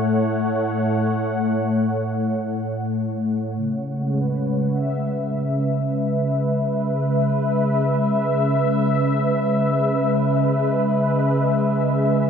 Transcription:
analog synth pad
Already playing: A2 A3 C#5 F#5
3.57 C#3
3.94 G#3
4.13 B4
4.72 E5

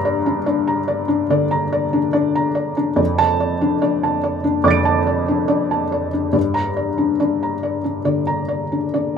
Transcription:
felt piano
Already playing: G2 D5 A#5
0.05 D5
0.26 D4
0.46 D4 D5
0.67 A#5
0.88 D5
1.08 D4
1.30 D3 D5
1.51 A#5
1.73 D5
1.93 D4
2.13 D4 D5
2.35 A#5
2.55 D5
2.77 D4
2.96 F2 D5
3.18 A5
3.40 D5
3.61 D4
3.82 D4 D5
4.03 A5
4.24 D5
4.44 D4
4.64 F2 D5 D6 A6
4.70 D7
4.85 A5
5.07 D5
5.28 D4
5.48 D4 D5
5.71 A5
5.92 D5
6.13 D4
6.33 G2 D5
6.54 A#5
6.77 D5
6.98 D4
7.20 D4 D5
7.43 A#5
7.63 D5
7.84 D4
8.05 D3 D5
8.27 A#5
8.48 D5
8.72 D4
8.94 D4 D5

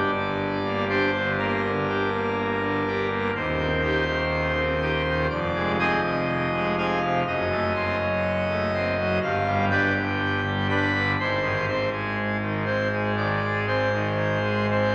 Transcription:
pipe organ
Already playing: G1 G2 D4 G4 D5
0.15 D3
0.65 A#3
0.89 D4 G4 C5
1.15 D3
1.39 A#3 A#4
1.64 D3
1.89 D4 G4
2.13 A#3
2.61 D3
2.87 D4 G4
3.10 A#3
3.35 D#1 D#2 C5
3.59 C4
3.82 D#4 G4
4.08 D#3
4.57 C4
4.81 D#4 G4
5.07 D#3
5.30 F1 F2 D5
5.55 G#3
5.79 C4 G#4 D#5
6.04 C3
6.53 G#3
6.78 C4 G#4 F5
7.02 C3
7.27 F#1 F#2 D#5
7.51 A3
7.75 C4 C5
8.00 F#3
8.50 A3
8.74 C4 C5
8.98 F#3
9.23 G1 G2 F5
9.47 G3
9.71 D4 B4 G5
9.96 D3
10.45 G3
10.70 D4 B4 B5
10.94 D3
11.19 G#1 G#2 C5
11.43 D#3
11.67 C4 C5
11.92 G#3
12.41 D#3
12.65 C4 C5
12.92 G#3
13.17 D#3 D5
13.44 G#3
13.67 C4 C5
13.93 D#3
14.43 G#3
14.69 C4 C5

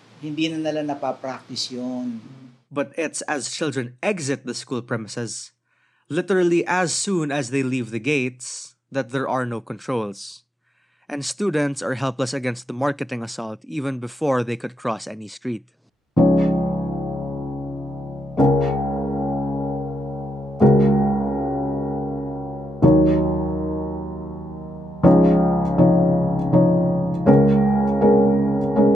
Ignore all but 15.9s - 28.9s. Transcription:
felt piano
16.16 C#2 C#3 F3 D#4 C#5
18.37 C#2 C#3 G#3 C#4 A#4
20.60 C#2 C#3 G#3 F#4 A#4
22.82 D#2 D#3 F#3 D#4 C#5
25.03 C#2 C#3 F3 D#4 C#5
25.78 F3 D#4 C#5
26.53 F3 D#4 C#5
27.26 C#2 C#3 G#3 C#4 A#4
28.01 G#3 C#4 A#4
28.76 G#3 C#4 A#4

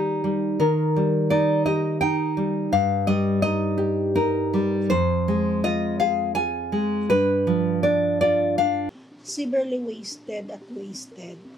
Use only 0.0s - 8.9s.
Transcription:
nylon-string guitar
Already playing: D#3 G3 D#4 G4
0.24 G3
0.60 D#3 A#4
0.96 G3
1.30 D#4 D5
1.66 G4 D#5
2.01 D#4 G5
2.37 G3
2.72 G2 F5
3.07 G3 D#5
3.42 D#4 D#5
3.78 G4
4.15 D#4 A#4
4.54 G3
4.90 F2 C5
5.28 G#3
5.64 F4 D#5
6.00 G#4 F5
6.35 F4 G#5
6.72 G#3
7.10 G2 B4
7.47 F3
7.83 D4 D5
8.21 F4 D5
8.58 D4 F5

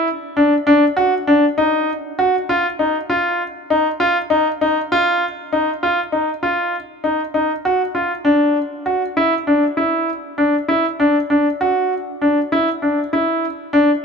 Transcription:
grand piano
0.37 D4
0.67 D4
0.97 F#4
1.27 D4
1.58 D#4
2.19 F#4
2.49 F4
2.79 D#4
3.10 F4
3.70 D#4
4.00 F4
4.30 D#4
4.61 D#4
4.92 F4
5.53 D#4
5.83 F4
6.12 D#4
6.43 F4
7.04 D#4
7.34 D#4
7.65 F#4
7.95 F4
8.25 D4
8.86 F#4
9.17 E4
9.47 D4
9.77 E4
10.38 D4
10.68 E4
11.00 D4
11.30 D4
11.61 F#4
12.22 D4
12.52 E4
12.82 D4
13.13 E4
13.73 D4

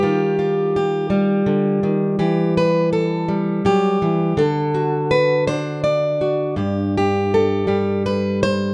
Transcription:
steel-string acoustic guitar
Already playing: G3 G4
0.03 D#3 F4
0.39 F4
0.76 G4
1.10 G3
1.46 D3
1.83 D#3
2.19 E3 G4
2.57 B4
2.93 A4
3.28 G3
3.65 F#3 G4
4.02 E3
4.37 D3 A4
4.74 F#4
5.11 B4
5.47 D4 C5
5.84 D5
6.21 F#4
6.56 G2 G4
6.98 G4
7.34 A4
7.67 G3 G4
8.06 B4
8.43 C5

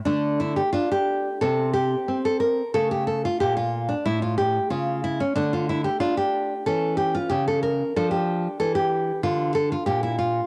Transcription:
nylon-string guitar
0.05 D3 A3 D4
0.40 E4
0.56 G4
0.73 D4 F4
0.91 G4
1.41 C3 C4 A4
1.73 G4
2.08 C4
2.25 A4
2.40 A#4
2.74 C#3 A3 A4
2.91 G4
3.07 A4
3.25 F4
3.40 A#2 G4
3.57 F4
3.89 D4
4.06 A2 E4
4.22 F4
4.38 G4
4.70 C#3 F4
5.04 E4
5.20 C#4
5.36 D3 A3 D4
5.53 F4
5.69 E4
5.84 G4
6.00 D4 F4
6.17 G4
6.66 E3 C#4 A4
6.97 G4
7.15 F4
7.30 C#3 G4
7.48 A4
7.63 A#4
7.96 F3 D4 A4
8.11 G4
8.60 E3 A4
8.75 G4
9.23 D3 F4
9.55 A4
9.72 F4
9.86 A#2 G4
10.03 E4
10.18 F4

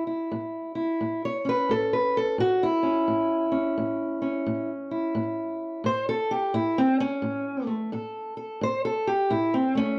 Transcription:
steel-string acoustic guitar
Already playing: A2
0.07 E4
0.32 A2
0.75 E4
1.01 A2
1.25 C#5
1.45 C#4
1.49 B4
1.69 A2 A4
1.93 B4
2.17 A4
2.38 A2 F#4
2.63 E4
2.83 C#4
3.08 A2
3.52 C#4
3.78 A2
4.22 C#4
4.46 A2
4.91 E4
5.15 A2
5.84 A2 C5
6.09 A4
6.31 G4
6.54 A2 E4
6.78 C4
7.00 C#4
7.22 A2
7.67 A3
7.92 A2 A4
8.37 A4
8.61 A2 C5
8.85 A4
9.07 G4
9.30 A2 E4
9.54 C4
9.75 A3 C#4

